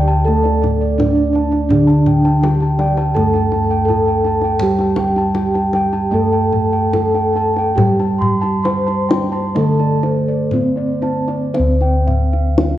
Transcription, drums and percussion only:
0.28 kendang slap soft
0.45 kendang slap soft
0.64 kendang slap soft
0.64 kendang low medium
1.00 kendang high medium
1.00 kendang low medium
1.18 kendang slap soft
1.35 kendang slap soft
1.52 kendang slap soft
1.70 kendang low medium
1.90 kendang slap soft
2.06 kendang low medium
2.25 kendang slap soft
2.44 kendang high medium
2.60 kendang slap soft
2.79 kendang high medium
2.98 kendang slap soft
3.17 kendang slap soft
3.17 kendang high medium
3.34 kendang slap soft
3.52 kendang slap soft
3.52 kendang low medium
3.88 kendang low soft
4.25 kendang slap soft
4.42 kendang slap soft
4.59 kendang low medium
4.79 kendang slap soft
4.96 kendang high medium
4.96 kendang low medium
5.16 kendang slap soft
5.35 kendang high medium
5.55 kendang slap soft
5.73 kendang high medium
5.93 kendang slap soft
6.12 kendang slap soft
6.53 kendang low medium
6.94 kendang high medium
6.94 kendang low medium
7.15 kendang slap soft
7.35 kendang slap soft
7.56 kendang slap soft
7.78 kendang low medium
7.99 kendang slap soft
8.22 kendang low medium
8.43 kendang slap soft
8.65 kendang high medium
8.88 kendang slap soft
9.10 kendang high medium
9.32 kendang slap soft
9.56 kendang slap soft
9.56 kendang high medium
9.80 kendang slap soft
10.03 kendang slap soft
10.51 kendang low medium
10.76 kendang slap soft
11.02 kendang slap soft
11.28 kendang slap soft
11.55 kendang high medium
11.81 kendang slap soft
12.08 kendang low medium
12.33 kendang slap soft
12.58 kendang slap soft
12.58 kendang high medium

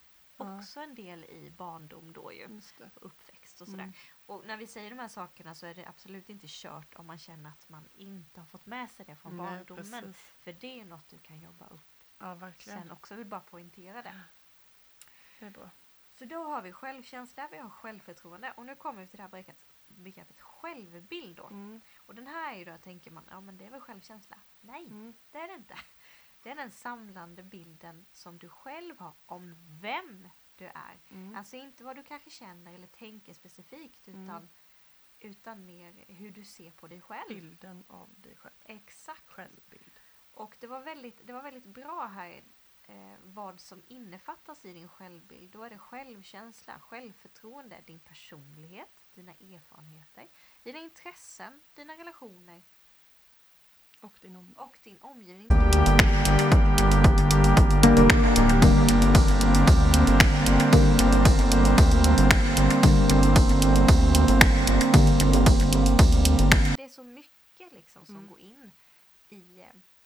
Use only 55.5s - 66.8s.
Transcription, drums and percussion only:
55.73 closed hi-hat medium
55.86 closed hi-hat soft
55.99 finger snap medium
55.99 kick loud
55.99 closed hi-hat soft
56.25 closed hi-hat medium
56.39 closed hi-hat soft
56.52 kick loud
56.52 closed hi-hat soft
56.78 closed hi-hat medium
56.92 closed hi-hat soft
57.04 kick loud
57.04 closed hi-hat soft
57.18 closed hi-hat soft
57.31 closed hi-hat medium
57.44 closed hi-hat soft
57.57 kick loud
57.57 closed hi-hat soft
57.71 closed hi-hat soft
57.83 closed hi-hat medium
57.97 closed hi-hat soft
58.10 finger snap medium
58.10 kick loud
58.10 closed hi-hat soft
58.36 closed hi-hat medium
58.49 closed hi-hat soft
58.62 kick loud
58.62 closed hi-hat soft
58.62 ride medium
58.89 closed hi-hat medium
59.02 closed hi-hat soft
59.15 kick loud
59.15 closed hi-hat soft
59.15 ride medium
59.28 closed hi-hat soft
59.41 closed hi-hat medium
59.55 closed hi-hat soft
59.67 kick loud
59.67 closed hi-hat soft
59.67 ride medium
59.94 closed hi-hat medium
60.07 closed hi-hat soft
60.20 finger snap medium
60.20 kick loud
60.20 closed hi-hat soft
60.20 ride medium
60.46 closed hi-hat medium
60.60 closed hi-hat soft
60.73 kick loud
60.73 closed hi-hat soft
60.73 ride medium
60.99 closed hi-hat medium
61.12 closed hi-hat soft
61.25 kick loud
61.25 closed hi-hat soft
61.25 ride medium
61.39 closed hi-hat soft
61.52 closed hi-hat medium
61.65 closed hi-hat soft
61.78 kick loud
61.78 closed hi-hat soft
61.78 ride medium
61.91 closed hi-hat soft
62.04 closed hi-hat medium
62.18 closed hi-hat soft
62.31 finger snap medium
62.31 kick loud
62.31 closed hi-hat soft
62.31 ride medium
62.57 closed hi-hat medium
62.70 closed hi-hat soft
62.83 kick loud
62.83 closed hi-hat soft
62.83 ride medium
63.10 closed hi-hat medium
63.23 closed hi-hat soft
63.36 kick loud
63.36 closed hi-hat soft
63.36 ride medium
63.49 closed hi-hat soft
63.62 closed hi-hat medium
63.76 closed hi-hat soft
63.88 kick loud
63.88 closed hi-hat soft
63.88 ride medium
64.15 closed hi-hat medium
64.28 closed hi-hat soft
64.41 finger snap medium
64.41 kick loud
64.41 closed hi-hat soft
64.41 ride medium
64.67 closed hi-hat medium
64.81 closed hi-hat soft
64.94 kick loud
64.94 closed hi-hat medium
64.94 ride medium
65.07 closed hi-hat soft
65.20 closed hi-hat medium
65.33 closed hi-hat soft
65.46 kick loud
65.46 closed hi-hat medium
65.46 ride medium
65.60 closed hi-hat soft
65.73 closed hi-hat medium
65.86 closed hi-hat soft
65.99 kick loud
65.99 closed hi-hat medium
65.99 ride medium
66.12 closed hi-hat soft
66.25 closed hi-hat medium
66.39 closed hi-hat soft
66.52 finger snap medium
66.52 kick loud
66.52 closed hi-hat soft
66.52 ride medium
66.65 closed hi-hat soft

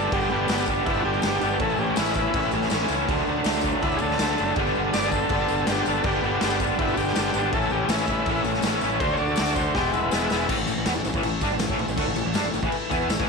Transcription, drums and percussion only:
0.02 tambourine soft
0.12 kick loud
0.12 crash medium
0.20 tambourine soft
0.30 tambourine soft
0.48 snare loud
0.48 tambourine medium
0.48 crash medium
0.58 snare soft
0.58 tambourine medium
0.66 kick medium
0.66 tambourine medium
0.86 kick loud
0.86 crash medium
0.94 tambourine soft
1.13 tambourine soft
1.22 snare loud
1.22 tambourine medium
1.22 crash medium
1.41 tambourine medium
1.51 tambourine soft
1.60 kick loud
1.60 crash medium
1.70 tambourine soft
1.77 tambourine soft
1.96 snare loud
1.96 tambourine loud
1.96 crash medium
2.05 tambourine medium
2.14 kick medium
2.14 tambourine medium
2.34 kick loud
2.34 crash medium
2.43 tambourine soft
2.51 tambourine medium
2.62 snare soft
2.62 tambourine soft
2.70 snare loud
2.70 tambourine medium
2.70 crash medium
2.79 tambourine soft
2.88 tambourine medium
3.08 kick loud
3.08 tambourine soft
3.08 crash medium
3.18 tambourine soft
3.27 tambourine soft
3.44 snare loud
3.44 tambourine medium
3.44 crash medium
3.53 snare soft
3.53 tambourine medium
3.61 kick medium
3.61 tambourine medium
3.71 tambourine soft
3.82 kick loud
3.82 tambourine soft
3.82 crash medium
3.91 tambourine soft
3.99 tambourine medium
4.10 snare soft
4.10 tambourine soft
4.19 snare loud
4.19 tambourine loud
4.19 crash medium
4.29 tambourine soft
4.38 tambourine medium
4.48 tambourine soft
4.56 kick loud
4.56 crash medium
4.66 tambourine soft
4.75 tambourine soft
4.93 snare loud
4.93 tambourine loud
4.93 crash medium
5.02 snare soft
5.02 tambourine medium
5.12 kick medium
5.12 tambourine medium
5.29 kick loud
5.29 crash medium
5.39 tambourine soft
5.48 tambourine medium
5.58 tambourine soft
5.67 snare loud
5.67 tambourine loud
5.67 crash medium
5.76 tambourine soft
5.86 tambourine medium
5.95 tambourine soft
6.04 kick loud
6.04 crash medium
6.13 tambourine soft
6.24 tambourine soft
6.41 snare loud
6.41 tambourine loud
6.41 crash medium
6.50 snare soft
6.50 tambourine medium
6.60 kick medium
6.60 tambourine medium
6.79 kick loud
6.79 crash medium
6.88 tambourine soft
6.97 tambourine medium
7.06 snare soft
7.06 tambourine soft
7.15 snare loud
7.15 tambourine loud
7.15 crash medium
7.34 tambourine medium
7.53 kick loud
7.53 crash medium
7.62 tambourine soft
7.70 tambourine soft
7.89 snare loud
7.89 tambourine loud
7.89 crash medium
7.98 snare soft
7.98 tambourine medium
8.07 kick medium
8.07 tambourine medium
8.26 kick loud
8.26 crash medium
8.35 tambourine soft
8.44 tambourine medium
8.54 snare soft
8.62 snare loud
8.62 tambourine loud
8.62 crash medium
8.81 tambourine medium
8.91 tambourine soft
9.00 kick loud
9.00 tambourine soft
9.00 crash medium
9.08 tambourine soft
9.17 tambourine soft
9.28 tambourine soft
9.36 snare loud
9.36 tambourine loud
9.36 crash medium
9.45 snare soft
9.45 tambourine medium
9.56 kick medium
9.56 tambourine medium
9.65 tambourine soft
9.75 kick loud
9.75 snare medium
9.75 tambourine soft
9.84 tambourine soft
9.94 tambourine medium
10.11 snare loud
10.11 tambourine loud
10.21 tambourine soft
10.30 snare loud
10.30 tambourine medium
10.49 kick loud
10.49 crash loud
10.49 tambourine soft
10.49 crash medium
10.58 tambourine soft
10.67 tambourine medium
10.67 crash medium
10.86 snare loud
10.86 tambourine medium
10.86 crash medium
10.96 tambourine soft
11.04 tambourine medium
11.04 crash medium
11.14 kick loud
11.23 tambourine soft
11.23 crash medium
11.41 kick loud
11.41 tambourine medium
11.41 crash medium
11.59 snare loud
11.59 tambourine medium
11.59 crash medium
11.70 kick loud
11.79 tambourine soft
11.79 crash medium
11.88 tambourine medium
11.97 kick loud
11.97 tambourine soft
11.97 crash loud
12.07 tambourine soft
12.16 tambourine medium
12.16 crash medium
12.34 snare loud
12.34 tambourine medium
12.34 crash medium
12.53 tambourine medium
12.53 crash medium
12.63 kick loud
12.72 tambourine soft
12.72 crash medium
12.91 kick loud
12.91 tambourine medium
12.91 crash medium
13.10 snare loud
13.10 tambourine medium
13.10 crash medium
13.20 kick loud

